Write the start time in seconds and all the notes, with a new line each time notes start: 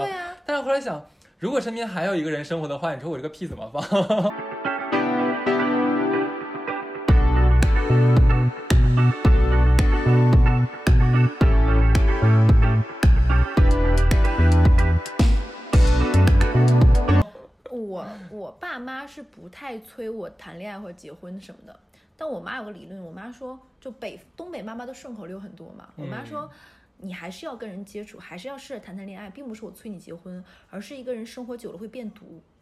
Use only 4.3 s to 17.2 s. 4.38 muted clean electric guitar stroke
4.51 muted clean electric guitar stroke
4.65 C#4 G4 A4
4.78 C#4 G4 A4
4.92 B3 D4 E4 G4 B4
5.05 muted clean electric guitar stroke
5.19 D4 G4 B4
5.32 D4 G4 B4
5.46 B3 D4 E4 G4, muted clean electric guitar stroke
5.59 D4 G4 B4
5.73 D4 G4 B4
5.86 muted clean electric guitar stroke
6.00 muted clean electric guitar stroke
6.13 D4 G4 B4
6.27 muted clean electric guitar stroke
6.41 muted clean electric guitar stroke
6.54 muted clean electric guitar stroke
6.67 D4 G4 B4
6.81 muted clean electric guitar stroke
6.95 muted clean electric guitar stroke
7.08 B1 B3 D4 F#4 A4, kick
7.22 muted clean electric guitar stroke
7.35 D4 F#4 A4
7.49 D4 F#4 A4
7.62 B3 D4 F#4 A4, finger snap, muted clean electric guitar stroke, kick
7.76 D4 F#4 A4
7.89 B2 D4 F#4 A4
8.03 muted clean electric guitar stroke
8.16 muted clean electric guitar stroke, kick
8.30 D4 F#4 A4
8.43 muted clean electric guitar stroke
8.57 muted clean electric guitar stroke
8.70 B2, finger snap, muted clean electric guitar stroke, kick
8.84 muted clean electric guitar stroke
8.97 D4 F#4 A4
9.11 D4 F#4 A4
9.24 B1 B3 D4 F#4 A4, kick
9.38 muted clean electric guitar stroke
9.51 D4 F#4 A4
9.65 D4 F#4 A4
9.79 B3 D4 F#4 A4, finger snap, kick
9.92 D4 F#4 A4
10.05 B2 D4 F#4 A4
10.19 muted clean electric guitar stroke
10.33 muted clean electric guitar stroke, kick
10.46 D4 F#4 A4
10.59 muted clean electric guitar stroke
10.73 muted clean electric guitar stroke
10.87 B2, finger snap, muted clean electric guitar stroke, kick
11.00 D4 F#4 A4
11.13 D4 F#4 A4
11.27 muted clean electric guitar stroke
11.40 A1 C#4 E4 G4 A4, kick
11.54 muted clean electric guitar stroke
11.67 C#4 G4 A4
11.81 C#4 G4 A4
11.95 C#4 E4 G4 A4, finger snap, kick
12.08 C#4 G4 A4
12.21 A2 C#4 G4 A4
12.35 muted clean electric guitar stroke
12.49 muted clean electric guitar stroke, kick
12.62 C#4 G4 A4
12.89 muted clean electric guitar stroke
13.03 B1, finger snap, muted clean electric guitar stroke, kick
13.16 muted clean electric guitar stroke
13.29 C#4 G4 A4
13.43 C#4 G4 A4
13.57 E1 D4 E4 G4 B4, kick
13.70 muted clean electric guitar stroke, closed hi-hat
13.84 D4 G4 B4
13.97 D4 G4 B4, closed hi-hat
14.11 D4 E4 G4 B4, finger snap, kick
14.24 D4 G4 B4, closed hi-hat
14.38 E2 D4 G4 B4
14.51 muted clean electric guitar stroke, closed hi-hat
14.65 muted clean electric guitar stroke, kick
14.78 D4 G4 B4, closed hi-hat
14.92 muted clean electric guitar stroke
15.05 muted clean electric guitar stroke, closed hi-hat
15.19 kick, snare
15.73 B1 A3 B3 D4 F#4 A4 B4, kick, crash
15.86 muted clean electric guitar stroke, closed hi-hat
16.00 D4 F#4 A4
16.13 F#2 D4 F#4 A4, closed hi-hat
16.27 finger snap, kick
16.40 D4 F#4 A4, finger snap, closed hi-hat
16.54 B2 D4 F#4 A4
16.68 muted clean electric guitar stroke, closed hi-hat
16.81 kick
16.95 muted clean electric guitar stroke, closed hi-hat
17.08 F#2 D4 F#4 A4 C#5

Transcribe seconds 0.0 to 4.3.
对啊。但是后来想，如果身边还有一个人生活的话，你说我这个屁怎么放？